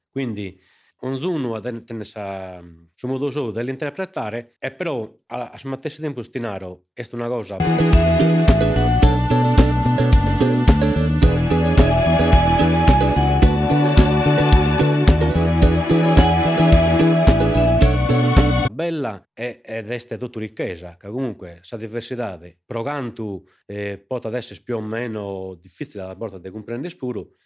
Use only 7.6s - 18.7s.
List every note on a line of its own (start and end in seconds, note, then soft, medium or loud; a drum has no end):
7.60 9.01 E3 medium
7.60 9.01 B3 medium
7.60 13.39 D4 medium
7.60 9.00 F#4 medium
7.60 9.01 G#4 loud
7.60 7.90 F#5 medium
7.65 7.77 E3 medium
7.65 muted clean electric guitar stroke soft
7.65 closed hi-hat medium
7.65 shaker medium
7.79 7.91 E3 medium
7.79 7.90 D4 medium
7.79 7.90 G#4 medium
7.79 7.89 B4 medium
7.79 closed hi-hat medium
7.79 shaker medium
7.92 8.15 E2 medium
7.92 8.78 E5 loud
7.92 kick loud
7.92 closed hi-hat loud
7.92 shaker medium
8.06 muted clean electric guitar stroke soft
8.06 snare soft
8.06 closed hi-hat soft
8.06 shaker medium
8.20 8.43 E3 loud
8.20 8.40 D4 medium
8.20 8.34 G#4 loud
8.20 8.34 B4 medium
8.20 closed hi-hat medium
8.33 muted clean electric guitar stroke medium
8.33 closed hi-hat soft
8.33 shaker medium
8.47 8.70 A1 medium
8.47 muted clean electric guitar stroke soft
8.47 kick loud
8.47 snare medium
8.47 clap medium
8.47 shaker medium
8.61 8.73 D4 medium
8.61 8.75 G#4 medium
8.61 8.75 B4 loud
8.61 closed hi-hat soft
8.61 shaker medium
8.74 8.97 A#1 loud
8.74 8.85 D4 medium
8.74 8.86 G#4 medium
8.74 8.86 B4 medium
8.74 9.04 F#5 loud
8.74 open hi-hat medium
8.74 shaker medium
8.88 closed hi-hat soft
8.88 shaker medium
9.02 9.25 B1 loud
9.02 11.21 A3 medium
9.02 11.21 B3 medium
9.02 9.16 D4 medium
9.02 9.16 A4 loud
9.02 9.15 C#5 medium
9.02 10.91 A5 loud
9.02 kick loud
9.02 closed hi-hat medium
9.02 shaker medium
9.16 muted clean electric guitar stroke soft
9.16 closed hi-hat soft
9.16 shaker medium
9.30 9.52 B2 loud
9.30 9.41 D4 medium
9.30 9.41 A4 medium
9.30 9.41 C#5 medium
9.30 closed hi-hat medium
9.44 9.55 D4 soft
9.44 9.55 A4 medium
9.44 9.54 D5 medium
9.44 closed hi-hat soft
9.44 shaker medium
9.58 9.80 B1 loud
9.58 9.71 D4 loud
9.58 9.71 A4 loud
9.58 9.71 D5 loud
9.58 kick loud
9.58 snare loud
9.58 clap medium
9.58 shaker medium
9.72 closed hi-hat medium
9.72 shaker medium
9.85 9.96 B2 loud
9.85 muted clean electric guitar stroke medium
9.85 closed hi-hat medium
9.85 shaker medium
9.98 10.10 B2 loud
9.98 10.10 D4 medium
9.98 10.10 A4 medium
9.98 10.09 C#5 medium
9.98 closed hi-hat soft
9.98 shaker medium
10.12 10.35 F#1 loud
10.12 kick loud
10.12 closed hi-hat medium
10.12 shaker loud
10.27 muted clean electric guitar stroke soft
10.27 snare soft
10.27 closed hi-hat medium
10.27 shaker medium
10.41 10.62 B2 medium
10.41 10.61 D4 loud
10.41 10.54 A4 loud
10.41 10.53 C#5 loud
10.41 closed hi-hat medium
10.53 muted clean electric guitar stroke soft
10.53 closed hi-hat medium
10.53 shaker medium
10.68 10.90 D2 loud
10.68 muted clean electric guitar stroke soft
10.68 kick loud
10.68 snare loud
10.68 clap medium
10.68 shaker medium
10.82 10.94 D4 medium
10.82 10.95 A4 medium
10.82 10.95 C#5 medium
10.82 closed hi-hat soft
10.82 shaker medium
10.95 11.17 D#2 medium
10.95 11.06 D4 medium
10.95 11.06 A4 medium
10.95 11.06 C#5 medium
10.95 open hi-hat medium
10.95 shaker medium
11.08 closed hi-hat soft
11.08 shaker medium
11.22 11.45 E1 loud
11.22 13.40 E3 medium
11.22 15.31 B3 medium
11.22 11.36 D4 medium
11.22 13.38 E4 medium
11.22 17.78 F#4 medium
11.22 13.40 G#4 medium
11.22 11.36 G#4 loud
11.22 11.35 B4 loud
11.22 13.38 D5 loud
11.22 13.39 G#5 loud
11.22 kick loud
11.22 closed hi-hat medium
11.22 shaker medium
11.36 closed hi-hat soft
11.36 shaker medium
11.50 11.72 E2 loud
11.50 11.61 D4 medium
11.50 11.61 G#4 medium
11.50 11.61 B4 medium
11.50 closed hi-hat medium
11.64 11.75 D4 medium
11.64 11.75 G#4 medium
11.64 11.74 C#5 medium
11.64 closed hi-hat soft
11.64 shaker medium
11.77 12.00 E1 medium
11.77 11.91 D4 medium
11.77 11.91 G#4 loud
11.77 11.91 C#5 loud
11.77 12.35 E5 medium
11.77 kick loud
11.77 snare loud
11.77 clap medium
11.77 shaker medium
11.91 muted clean electric guitar stroke soft
11.91 closed hi-hat medium
11.91 shaker medium
12.05 12.16 E2 medium
12.05 muted clean electric guitar stroke medium
12.05 closed hi-hat medium
12.05 shaker medium
12.19 12.30 E2 medium
12.19 12.30 D4 medium
12.19 12.30 G#4 medium
12.19 12.29 B4 medium
12.19 closed hi-hat soft
12.19 shaker soft
12.32 12.55 E1 loud
12.32 12.87 G#5 loud
12.32 kick loud
12.32 closed hi-hat medium
12.32 shaker medium
12.46 muted clean electric guitar stroke soft
12.46 snare soft
12.46 closed hi-hat soft
12.46 shaker medium
12.59 12.82 E2 loud
12.59 12.73 D4 medium
12.59 12.73 G#4 medium
12.59 12.72 B4 loud
12.59 closed hi-hat medium
12.73 muted clean electric guitar stroke medium
12.73 closed hi-hat soft
12.73 shaker medium
12.87 13.10 C2 medium
12.87 13.16 G#5 loud
12.87 muted clean electric guitar stroke soft
12.87 kick loud
12.87 snare loud
12.87 clap medium
12.87 shaker medium
13.01 13.14 D4 medium
13.01 13.14 G#4 medium
13.01 13.14 B4 medium
13.01 closed hi-hat soft
13.01 shaker medium
13.15 13.38 C#2 medium
13.15 14.76 F#5 loud
13.15 open hi-hat medium
13.15 shaker medium
13.28 muted clean electric guitar stroke soft
13.28 closed hi-hat soft
13.28 shaker medium
13.42 13.64 D2 loud
13.42 15.33 D3 medium
13.42 15.33 A3 medium
13.42 13.55 D4 medium
13.42 15.33 E4 medium
13.42 15.31 F#4 loud
13.42 13.56 F#4 loud
13.42 13.55 B4 loud
13.42 15.31 D5 loud
13.42 15.31 A5 loud
13.42 kick loud
13.42 closed hi-hat medium
13.42 shaker medium
13.56 muted clean electric guitar stroke soft
13.56 closed hi-hat soft
13.56 shaker medium
13.70 13.92 D3 medium
13.70 13.80 D4 medium
13.70 13.80 F#4 medium
13.70 13.81 B4 medium
13.70 closed hi-hat medium
13.84 13.95 D4 medium
13.84 13.95 F#4 medium
13.84 13.94 C#5 medium
13.84 closed hi-hat soft
13.84 shaker medium
13.97 14.19 D2 loud
13.97 14.10 D4 medium
13.97 14.11 F#4 loud
13.97 14.11 C#5 loud
13.97 kick loud
13.97 snare loud
13.97 clap medium
13.97 shaker medium
14.11 muted clean electric guitar stroke medium
14.11 closed hi-hat medium
14.11 shaker medium
14.25 14.36 D3 medium
14.25 muted clean electric guitar stroke medium
14.25 closed hi-hat medium
14.25 shaker medium
14.38 14.50 D3 loud
14.38 14.49 D4 medium
14.38 14.49 F#4 medium
14.38 14.49 B4 medium
14.38 closed hi-hat soft
14.38 shaker medium
14.52 14.74 D2 medium
14.52 kick loud
14.52 closed hi-hat medium
14.52 shaker medium
14.66 muted clean electric guitar stroke soft
14.66 snare soft
14.66 closed hi-hat medium
14.66 shaker medium
14.79 15.02 D3 loud
14.79 14.93 D4 loud
14.79 14.93 F#4 loud
14.79 14.93 B4 loud
14.79 closed hi-hat medium
14.93 closed hi-hat soft
14.93 shaker medium
15.07 15.29 D#2 loud
15.07 muted clean electric guitar stroke soft
15.07 kick loud
15.07 snare loud
15.07 clap medium
15.07 shaker loud
15.21 15.33 D4 medium
15.21 15.35 F#4 medium
15.21 15.35 B4 medium
15.21 closed hi-hat medium
15.21 shaker medium
15.34 15.78 E2 loud
15.34 17.80 E3 medium
15.34 18.68 B3 medium
15.34 15.45 D4 medium
15.34 17.80 D4 medium
15.34 17.78 E4 loud
15.34 17.80 G#4 medium
15.34 15.46 G#4 medium
15.34 15.46 B4 medium
15.34 17.78 D5 medium
15.34 17.78 G#5 loud
15.34 open hi-hat medium
15.34 shaker medium
15.48 muted clean electric guitar stroke soft
15.48 closed hi-hat soft
15.48 shaker medium
15.62 15.75 D4 medium
15.62 15.76 G#4 medium
15.62 15.74 B4 loud
15.62 kick loud
15.62 closed hi-hat medium
15.62 shaker medium
15.76 closed hi-hat soft
15.76 shaker medium
15.90 16.12 E3 medium
15.90 16.00 D4 medium
15.90 16.00 G#4 medium
15.90 16.01 B4 medium
15.90 closed hi-hat medium
16.03 16.14 D4 medium
16.03 16.14 G#4 medium
16.03 16.14 C#5 medium
16.03 closed hi-hat soft
16.03 shaker medium
16.16 16.39 E2 loud
16.16 16.30 D4 medium
16.16 16.30 G#4 loud
16.16 16.30 C#5 loud
16.16 16.25 F#5 loud
16.16 kick loud
16.16 snare loud
16.16 clap medium
16.16 shaker medium
16.24 16.31 G#5 loud
16.31 16.45 F#5 loud
16.31 closed hi-hat medium
16.31 shaker medium
16.44 16.56 E3 medium
16.44 17.56 E5 loud
16.44 muted clean electric guitar stroke soft
16.44 closed hi-hat medium
16.44 shaker medium
16.58 16.70 E3 medium
16.58 16.69 D4 medium
16.58 16.69 G#4 medium
16.58 16.68 B4 medium
16.58 closed hi-hat soft
16.58 shaker medium
16.72 16.94 E2 loud
16.72 kick loud
16.72 closed hi-hat medium
16.72 shaker loud
16.86 muted clean electric guitar stroke soft
16.86 snare soft
16.86 closed hi-hat soft
16.86 shaker medium
16.99 17.22 E3 loud
16.99 17.13 D4 loud
16.99 17.13 G#4 loud
16.99 17.12 B4 loud
16.99 closed hi-hat medium
17.13 muted clean electric guitar stroke soft
17.13 closed hi-hat soft
17.13 shaker medium
17.27 17.49 A1 medium
17.27 muted clean electric guitar stroke soft
17.27 kick loud
17.27 snare medium
17.27 clap medium
17.27 shaker medium
17.40 17.53 D4 medium
17.40 17.54 G#4 medium
17.40 17.54 B4 medium
17.40 closed hi-hat soft
17.40 shaker medium
17.54 17.77 A#1 loud
17.54 17.64 D4 medium
17.54 17.65 G#4 medium
17.54 17.65 B4 medium
17.54 17.84 E5 loud
17.54 open hi-hat medium
17.54 shaker medium
17.68 closed hi-hat soft
17.68 shaker medium
17.81 18.04 B1 loud
17.81 18.68 A3 medium
17.81 17.95 D4 medium
17.81 18.68 D4 medium
17.81 17.95 A4 loud
17.81 17.94 C#5 loud
17.81 18.68 D5 medium
17.81 18.68 F#5 loud
17.81 18.68 C#6 medium
17.81 kick loud
17.81 closed hi-hat medium
17.81 shaker medium
17.95 muted clean electric guitar stroke soft
17.95 closed hi-hat soft
17.95 shaker medium
18.09 18.31 B2 loud
18.09 18.19 D4 medium
18.09 18.20 A4 medium
18.09 18.20 C#5 medium
18.09 closed hi-hat medium
18.09 shaker medium
18.23 18.34 D4 medium
18.23 18.34 A4 medium
18.23 18.33 D5 medium
18.23 closed hi-hat soft
18.23 shaker medium
18.36 18.58 B1 loud
18.36 18.50 D4 loud
18.36 18.50 A4 loud
18.36 18.50 D5 medium
18.36 kick loud
18.36 snare loud
18.36 clap medium
18.36 shaker medium
18.50 muted clean electric guitar stroke medium
18.50 closed hi-hat soft
18.50 shaker medium
18.64 18.68 B2 medium
18.64 muted clean electric guitar stroke soft
18.64 closed hi-hat medium
18.64 shaker medium